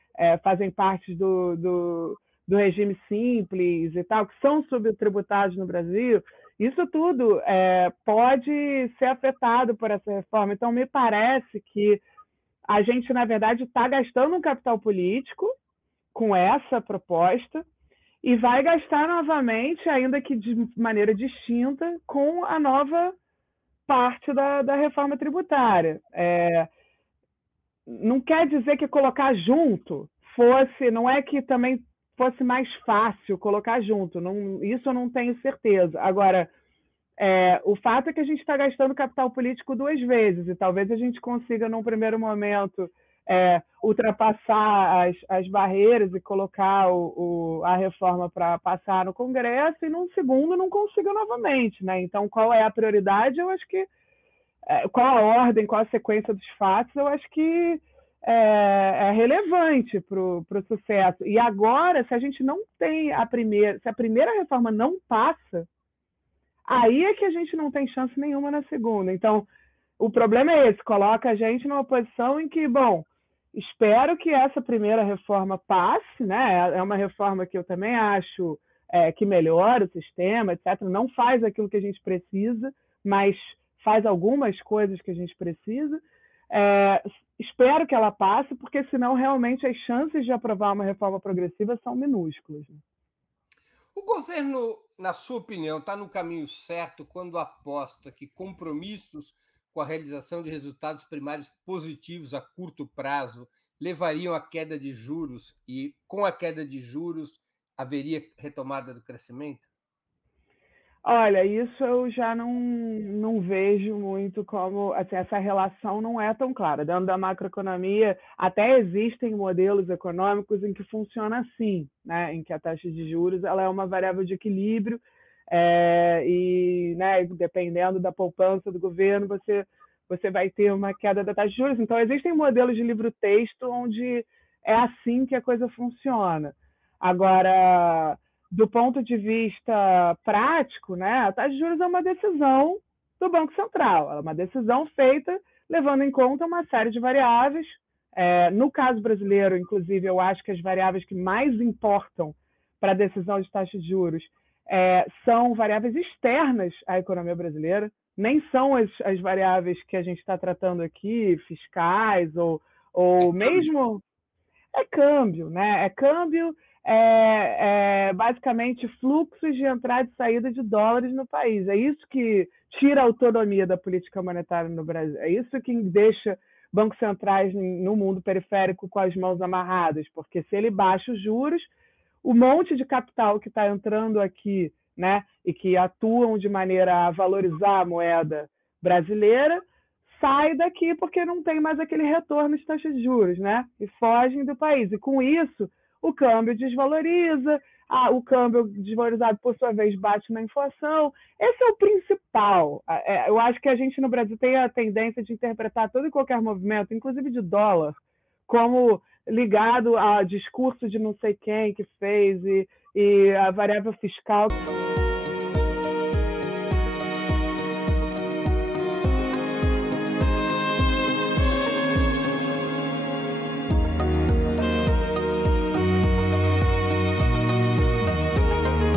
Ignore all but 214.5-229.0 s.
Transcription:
Already playing: string quartet F#3 A#4 C5, viola F#4
214.53 synth arpeggio sound A#4
214.67 felt piano F#4, viola A#4, synth arpeggio sound D#5, closed hi-hat
214.73 string quartet D#5
214.79 string quartet D#4, closed hi-hat
214.97 felt piano F#4, synth arpeggio sound F#5, kick, closed hi-hat
215.25 synth arpeggio sound D#4, felt piano F#4, closed hi-hat
215.41 closed hi-hat
215.54 felt piano D#4, viola A#4, synth arpeggio sound D#5, kick, closed hi-hat
215.70 synth arpeggio sound A#4
215.84 felt piano A#4, synth arpeggio sound D#5, closed hi-hat
215.99 closed hi-hat
216.13 felt piano D#4, synth arpeggio sound D#4, viola G#4, kick, closed hi-hat
216.42 synth arpeggio sound D#4, felt piano F#4, closed hi-hat
216.57 closed hi-hat
216.71 synth arpeggio sound D#4, felt piano F#4, viola F#4, kick, closed hi-hat
216.86 synth arpeggio sound A#4
217.00 felt piano F#4, synth arpeggio sound D#5, closed hi-hat
217.15 closed hi-hat
217.29 felt piano D#4, synth arpeggio sound F#5, kick, closed hi-hat
217.59 synth arpeggio sound D#4, felt piano A#4, closed hi-hat
217.73 closed hi-hat
217.88 felt piano D#4, synth arpeggio sound D#5, kick, closed hi-hat
218.02 synth arpeggio sound A#4
218.16 felt piano F#4, synth arpeggio sound D#5, closed hi-hat
218.31 closed hi-hat
218.45 synth arpeggio sound D#4, felt piano F#4, kick, closed hi-hat
218.75 synth arpeggio sound D#4, viola F4, felt piano F#4, closed hi-hat
218.90 closed hi-hat
219.04 string quartet D#3, synth arpeggio sound C4, felt piano C4, viola F#4, kick, closed hi-hat
219.13 string quartet G#3
219.19 synth arpeggio sound G#4
219.33 felt piano G#4, viola G#4, synth arpeggio sound C5, closed hi-hat
219.48 closed hi-hat
219.62 felt piano C4, synth arpeggio sound D#5, kick, closed hi-hat
219.91 synth arpeggio sound C4, felt piano D#4, viola G#4, closed hi-hat
220.03 string quartet G#4, closed hi-hat
220.20 felt piano D#4, synth arpeggio sound C5, viola C5, kick, closed hi-hat
220.35 synth arpeggio sound G#4
220.50 felt piano D#4, synth arpeggio sound C5, closed hi-hat
220.65 closed hi-hat
220.79 synth arpeggio sound C4, felt piano C4, kick, closed hi-hat
221.08 synth arpeggio sound C4, felt piano G#4, closed hi-hat
221.23 closed hi-hat
221.37 synth arpeggio sound C4, felt piano C4, viola C#5, kick, closed hi-hat
221.47 string quartet A#3
221.51 synth arpeggio sound F4
221.66 felt piano C#4, synth arpeggio sound A#4, string quartet F5, closed hi-hat
221.81 closed hi-hat
221.96 felt piano C#4, synth arpeggio sound C5, kick, closed hi-hat
222.25 synth arpeggio sound C4, felt piano C#4, closed hi-hat
222.29 string quartet C#4
222.39 closed hi-hat
223.70 cello section D#2, string quartet F#3, synth arpeggio sound D#4, felt piano D#4, kick, closed hi-hat
223.85 synth arpeggio sound A#4
223.99 felt piano F#4, string quartet A#4, synth arpeggio sound D#5, closed hi-hat
224.09 string quartet D#5
224.14 string quartet D#4, closed hi-hat
224.29 felt piano A#4, synth arpeggio sound F#5, kick, closed hi-hat
224.58 synth arpeggio sound D#4, viola C5, felt piano D#5, closed hi-hat
224.73 closed hi-hat
224.87 felt piano A#4, viola A#4, synth arpeggio sound D#5, kick, closed hi-hat
225.01 synth arpeggio sound A#4
225.16 felt piano F#4, viola A#4, synth arpeggio sound D#5, closed hi-hat
225.31 closed hi-hat
225.45 synth arpeggio sound D#4, felt piano D#4, kick, closed hi-hat
225.74 cello section F#2, synth arpeggio sound D#4, felt piano F#4, viola F#4, closed hi-hat
225.89 closed hi-hat
226.03 synth arpeggio sound D#4, felt piano A#4, kick, closed hi-hat
226.18 synth arpeggio sound A#4
226.32 synth arpeggio sound D#5, felt piano D#5, closed hi-hat
226.47 closed hi-hat
226.61 felt piano A#4, synth arpeggio sound F#5, kick, closed hi-hat
226.91 synth arpeggio sound D#4, felt piano F#4, closed hi-hat
227.05 closed hi-hat
227.20 cello section A#2, felt piano D#4, synth arpeggio sound D#5, kick, closed hi-hat
227.35 synth arpeggio sound A#4
227.49 felt piano F#4, synth arpeggio sound D#5, closed hi-hat
227.64 closed hi-hat
227.78 synth arpeggio sound D#4, viola F#4, felt piano A#4, kick, closed hi-hat
228.07 cello section D#2, synth arpeggio sound D#4, felt piano D#5, closed hi-hat
228.22 closed hi-hat
228.36 cello section D#2, string quartet D#3, synth arpeggio sound C4, felt piano G#4, viola A#4, kick, closed hi-hat
228.51 synth arpeggio sound G#4
228.65 felt piano D#4, synth arpeggio sound C5, closed hi-hat
228.80 viola G#4, closed hi-hat

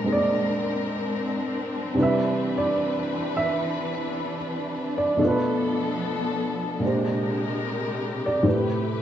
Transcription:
Already playing: upright piano A#2 G#3 C4 D4 A#4 C5 D5, string section G#3 C4 D4 A#4
0.04 upright piano G#3 A#3 C4 G#4
0.13 upright piano D5
1.93 upright piano C3 G3 D4, string section E3 B4
1.98 upright piano E4 B4
2.03 upright piano E5
2.58 upright piano D5
3.37 upright piano E5
4.98 upright piano D5
5.17 upright piano B2 A3, string section F3 B3 A4
5.21 upright piano D4 F4 B4
5.28 upright piano B4
6.80 upright piano A#2 G#3 D4, string section C3 G#3 G4 A#4
6.84 upright piano G4 C5
8.26 upright piano D5
8.43 upright piano A2 A3 C4, string section A3 B4
8.47 upright piano G4 B4
8.54 upright piano B4

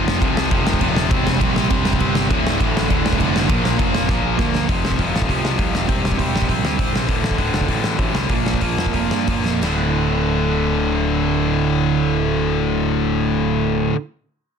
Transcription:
Already playing: distorted electric guitar F2 C3 F3
0.07 picked electric bass F1, snare
0.21 picked electric bass C2, distorted electric guitar F2 C3 F3, kick, crash
0.37 snare
0.50 picked electric bass F1, distorted electric guitar F2 C3 F3, kick, crash
0.66 picked electric bass F1, snare
0.73 kick
0.81 picked electric bass D#1, distorted electric guitar F2 C3 F3, kick, crash
0.96 snare
1.10 picked electric bass E1, distorted electric guitar C3 G3 C4, kick, crash
1.26 picked electric bass E1, snare
1.40 picked electric bass A#1, distorted electric guitar C3 G3 C4, kick, crash
1.56 snare
1.69 picked electric bass E1, distorted electric guitar C3 G3 C4, kick, crash
1.84 picked electric bass E1, snare
1.93 kick
2.00 picked electric bass G1, distorted electric guitar C3 G3 C4, kick, crash
2.15 snare
2.30 picked electric bass D1, distorted electric guitar D2 A2 D3, kick, crash
2.44 picked electric bass D1, snare
2.59 picked electric bass A1, distorted electric guitar D2 A2 D3, kick, crash
2.77 snare
2.88 picked electric bass D1, distorted electric guitar D2 A2 D3, kick, crash
3.04 picked electric bass D1, snare
3.12 kick
3.17 picked electric bass F1, distorted electric guitar D2 A2 D3, kick, crash
3.36 snare
3.49 picked electric bass A#1, distorted electric guitar A#2 F3 A#3, kick, crash
3.62 picked electric bass A#1, snare
3.78 picked electric bass F1, distorted electric guitar A#2 F3 A#3, kick, crash
3.95 snare
4.09 picked electric bass A#1, distorted electric guitar A#2 F3 A#3, kick, snare
4.22 picked electric bass A#1
4.38 picked electric bass D2, distorted electric guitar A#2 F3 A#3, kick, snare
4.55 snare
4.68 picked electric bass F1, distorted electric guitar F2 C3 F3, kick, open hi-hat
4.83 picked electric bass C2, snare
4.91 kick
4.98 picked electric bass F1, distorted electric guitar F2 C3 F3, kick, open hi-hat
5.12 picked electric bass A1, snare
5.22 kick
5.28 picked electric bass C2, distorted electric guitar F2 C3 F3, kick, open hi-hat
5.43 picked electric bass C2, snare
5.57 picked electric bass C2, distorted electric guitar F2 C3 F3, kick, open hi-hat
5.74 picked electric bass D#1, snare
5.88 picked electric bass E1, distorted electric guitar C3 G3 C4, kick, open hi-hat
6.03 picked electric bass E1, snare
6.12 kick
6.18 picked electric bass E1, distorted electric guitar C3 G3 C4, kick, open hi-hat
6.33 picked electric bass A#1, snare
6.42 kick
6.48 picked electric bass A#1, distorted electric guitar C3 G3 C4, kick, open hi-hat
6.62 picked electric bass D2, snare
6.78 picked electric bass D1, distorted electric guitar C3 G3 C4, kick, open hi-hat
6.92 picked electric bass A#1
6.96 snare
7.08 picked electric bass D1, distorted electric guitar D2 A2 D3, kick, open hi-hat
7.21 picked electric bass A1, snare
7.31 kick
7.38 picked electric bass D1, distorted electric guitar D2 A2 D3, kick, open hi-hat
7.52 picked electric bass F1, snare
7.61 kick
7.68 picked electric bass A1, distorted electric guitar D2 A2 D3, kick, open hi-hat
7.81 picked electric bass A1, snare
7.98 picked electric bass A1, distorted electric guitar D2 A2 D3, kick, open hi-hat
8.13 picked electric bass C2, snare
8.29 picked electric bass A#1, distorted electric guitar A#2 F3 A#3, kick, open hi-hat
8.44 picked electric bass A#1, snare
8.54 kick
8.61 picked electric bass A#1, distorted electric guitar A#2 F3 A#3, kick, open hi-hat
8.77 picked electric bass F2, snare
8.86 kick
8.93 picked electric bass F1, distorted electric guitar A#2 F3 A#3, kick, open hi-hat
9.10 picked electric bass G2, snare
9.27 picked electric bass G1, distorted electric guitar A#2 F3 A#3, kick, open hi-hat
9.45 picked electric bass F2, snare
9.61 picked electric bass D1, distorted electric guitar D2 A2, snare, crash
9.66 distorted electric guitar D3

